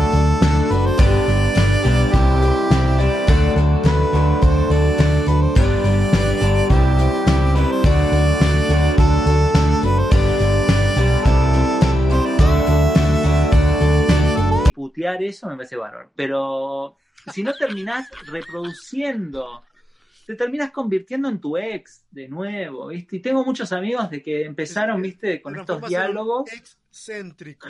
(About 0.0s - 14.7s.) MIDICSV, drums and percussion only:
0, 0, Header, 1, 2, 480
1, 0, Start_track
1, 0, Tempo, 569801
1, 836, Time_signature, 4, 2, 24, 8
1, 12383, End_track
2, 0, Start_track
2, 0, Title_t, "Drums"
2, 110, Note_on_c, 9, 42, 61
2, 195, Note_off_c, 9, 42, 0
2, 353, Note_on_c, 9, 42, 80
2, 355, Note_on_c, 9, 38, 91
2, 438, Note_off_c, 9, 42, 0
2, 439, Note_off_c, 9, 38, 0
2, 598, Note_on_c, 9, 42, 56
2, 682, Note_off_c, 9, 42, 0
2, 833, Note_on_c, 9, 42, 86
2, 834, Note_on_c, 9, 36, 97
2, 917, Note_off_c, 9, 42, 0
2, 918, Note_off_c, 9, 36, 0
2, 1081, Note_on_c, 9, 42, 59
2, 1165, Note_off_c, 9, 42, 0
2, 1324, Note_on_c, 9, 42, 70
2, 1325, Note_on_c, 9, 38, 91
2, 1408, Note_off_c, 9, 42, 0
2, 1410, Note_off_c, 9, 38, 0
2, 1561, Note_on_c, 9, 42, 53
2, 1646, Note_off_c, 9, 42, 0
2, 1800, Note_on_c, 9, 36, 77
2, 1800, Note_on_c, 9, 42, 72
2, 1884, Note_off_c, 9, 36, 0
2, 1884, Note_off_c, 9, 42, 0
2, 2040, Note_on_c, 9, 42, 57
2, 2125, Note_off_c, 9, 42, 0
2, 2284, Note_on_c, 9, 42, 70
2, 2286, Note_on_c, 9, 38, 91
2, 2368, Note_off_c, 9, 42, 0
2, 2370, Note_off_c, 9, 38, 0
2, 2525, Note_on_c, 9, 42, 52
2, 2610, Note_off_c, 9, 42, 0
2, 2766, Note_on_c, 9, 36, 101
2, 2770, Note_on_c, 9, 42, 73
2, 2850, Note_off_c, 9, 36, 0
2, 2854, Note_off_c, 9, 42, 0
2, 3011, Note_on_c, 9, 42, 55
2, 3096, Note_off_c, 9, 42, 0
2, 3251, Note_on_c, 9, 42, 67
2, 3252, Note_on_c, 9, 38, 87
2, 3335, Note_off_c, 9, 42, 0
2, 3336, Note_off_c, 9, 38, 0
2, 3493, Note_on_c, 9, 42, 52
2, 3578, Note_off_c, 9, 42, 0
2, 3728, Note_on_c, 9, 36, 76
2, 3732, Note_on_c, 9, 42, 79
2, 3812, Note_off_c, 9, 36, 0
2, 3816, Note_off_c, 9, 42, 0
2, 3970, Note_on_c, 9, 42, 60
2, 4054, Note_off_c, 9, 42, 0
2, 4211, Note_on_c, 9, 42, 77
2, 4213, Note_on_c, 9, 38, 104
2, 4296, Note_off_c, 9, 42, 0
2, 4297, Note_off_c, 9, 38, 0
2, 4445, Note_on_c, 9, 42, 60
2, 4529, Note_off_c, 9, 42, 0
2, 4686, Note_on_c, 9, 42, 83
2, 4687, Note_on_c, 9, 36, 97
2, 4770, Note_off_c, 9, 42, 0
2, 4771, Note_off_c, 9, 36, 0
2, 4926, Note_on_c, 9, 42, 59
2, 5010, Note_off_c, 9, 42, 0
2, 5162, Note_on_c, 9, 42, 70
2, 5163, Note_on_c, 9, 38, 88
2, 5246, Note_off_c, 9, 42, 0
2, 5248, Note_off_c, 9, 38, 0
2, 5407, Note_on_c, 9, 42, 56
2, 5492, Note_off_c, 9, 42, 0
2, 5646, Note_on_c, 9, 36, 76
2, 5647, Note_on_c, 9, 42, 79
2, 5731, Note_off_c, 9, 36, 0
2, 5732, Note_off_c, 9, 42, 0
2, 5887, Note_on_c, 9, 42, 61
2, 5971, Note_off_c, 9, 42, 0
2, 6126, Note_on_c, 9, 42, 72
2, 6128, Note_on_c, 9, 38, 95
2, 6210, Note_off_c, 9, 42, 0
2, 6212, Note_off_c, 9, 38, 0
2, 6364, Note_on_c, 9, 42, 56
2, 6448, Note_off_c, 9, 42, 0
2, 6602, Note_on_c, 9, 42, 75
2, 6605, Note_on_c, 9, 36, 104
2, 6686, Note_off_c, 9, 42, 0
2, 6689, Note_off_c, 9, 36, 0
2, 6845, Note_on_c, 9, 42, 56
2, 6929, Note_off_c, 9, 42, 0
2, 7086, Note_on_c, 9, 42, 63
2, 7088, Note_on_c, 9, 38, 87
2, 7170, Note_off_c, 9, 42, 0
2, 7172, Note_off_c, 9, 38, 0
2, 7326, Note_on_c, 9, 42, 58
2, 7410, Note_off_c, 9, 42, 0
2, 7563, Note_on_c, 9, 42, 76
2, 7566, Note_on_c, 9, 36, 80
2, 7647, Note_off_c, 9, 42, 0
2, 7650, Note_off_c, 9, 36, 0
2, 7806, Note_on_c, 9, 42, 59
2, 7890, Note_off_c, 9, 42, 0
2, 8040, Note_on_c, 9, 42, 77
2, 8041, Note_on_c, 9, 38, 100
2, 8124, Note_off_c, 9, 42, 0
2, 8126, Note_off_c, 9, 38, 0
2, 8280, Note_on_c, 9, 42, 55
2, 8364, Note_off_c, 9, 42, 0
2, 8518, Note_on_c, 9, 42, 85
2, 8524, Note_on_c, 9, 36, 109
2, 8602, Note_off_c, 9, 42, 0
2, 8608, Note_off_c, 9, 36, 0
2, 8763, Note_on_c, 9, 42, 61
2, 8847, Note_off_c, 9, 42, 0
2, 9002, Note_on_c, 9, 42, 75
2, 9004, Note_on_c, 9, 38, 96
2, 9086, Note_off_c, 9, 42, 0
2, 9088, Note_off_c, 9, 38, 0
2, 9240, Note_on_c, 9, 42, 59
2, 9324, Note_off_c, 9, 42, 0
2, 9481, Note_on_c, 9, 36, 81
2, 9482, Note_on_c, 9, 42, 77
2, 9566, Note_off_c, 9, 36, 0
2, 9567, Note_off_c, 9, 42, 0
2, 9718, Note_on_c, 9, 42, 58
2, 9803, Note_off_c, 9, 42, 0
2, 9955, Note_on_c, 9, 42, 76
2, 9957, Note_on_c, 9, 38, 100
2, 10039, Note_off_c, 9, 42, 0
2, 10041, Note_off_c, 9, 38, 0
2, 10197, Note_on_c, 9, 42, 55
2, 10281, Note_off_c, 9, 42, 0
2, 10431, Note_on_c, 9, 42, 81
2, 10437, Note_on_c, 9, 36, 104
2, 10515, Note_off_c, 9, 42, 0
2, 10522, Note_off_c, 9, 36, 0
2, 10671, Note_on_c, 9, 42, 55
2, 10755, Note_off_c, 9, 42, 0
2, 10913, Note_on_c, 9, 42, 70
2, 10915, Note_on_c, 9, 38, 89
2, 10998, Note_off_c, 9, 42, 0
2, 10999, Note_off_c, 9, 38, 0
2, 11157, Note_on_c, 9, 42, 55
2, 11241, Note_off_c, 9, 42, 0
2, 11390, Note_on_c, 9, 42, 77
2, 11393, Note_on_c, 9, 36, 80
2, 11475, Note_off_c, 9, 42, 0
2, 11477, Note_off_c, 9, 36, 0
2, 11628, Note_on_c, 9, 42, 54
2, 11712, Note_off_c, 9, 42, 0
2, 11870, Note_on_c, 9, 42, 74
2, 11872, Note_on_c, 9, 38, 101
2, 11954, Note_off_c, 9, 42, 0
2, 11956, Note_off_c, 9, 38, 0
2, 12105, Note_on_c, 9, 42, 61
2, 12189, Note_off_c, 9, 42, 0
2, 12343, Note_on_c, 9, 42, 80
2, 12348, Note_on_c, 9, 36, 103
2, 12383, Note_off_c, 9, 36, 0
2, 12383, Note_off_c, 9, 42, 0
2, 12383, End_track
0, 0, End_of_file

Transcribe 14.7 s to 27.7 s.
putear eso me parece bárbaro. Pero si no terminás reproduciendo, te terminas convirtiendo en tu ex de nuevo, ¿viste? Y tengo muchos amigos de que empezaron, ¿viste? Con estos diálogos. Excéntrico.